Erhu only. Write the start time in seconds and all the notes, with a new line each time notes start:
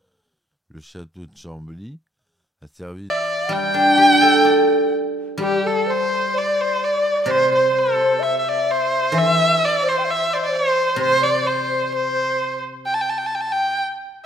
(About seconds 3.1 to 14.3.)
Already playing: D5
3.52 G5
5.43 G4
5.67 A4
5.90 C5
6.38 D5
6.61 C5
6.84 D5
7.24 D5
7.30 C5
7.55 C5
7.79 A4
8.22 E5
8.39 E5
8.48 D5
8.71 C5
9.18 E5
9.65 D5
9.88 C5
10.10 E5
10.33 C5 D5
10.44 D5
10.55 C5
11.01 C5
11.23 D5
11.46 C5
11.94 C5
12.86 G5
12.94 A5
13.01 G5
13.09 A5
13.18 G5
13.26 A5
13.35 G5
13.41 A5
13.52 G5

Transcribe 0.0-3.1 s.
Le château de Chambly a servi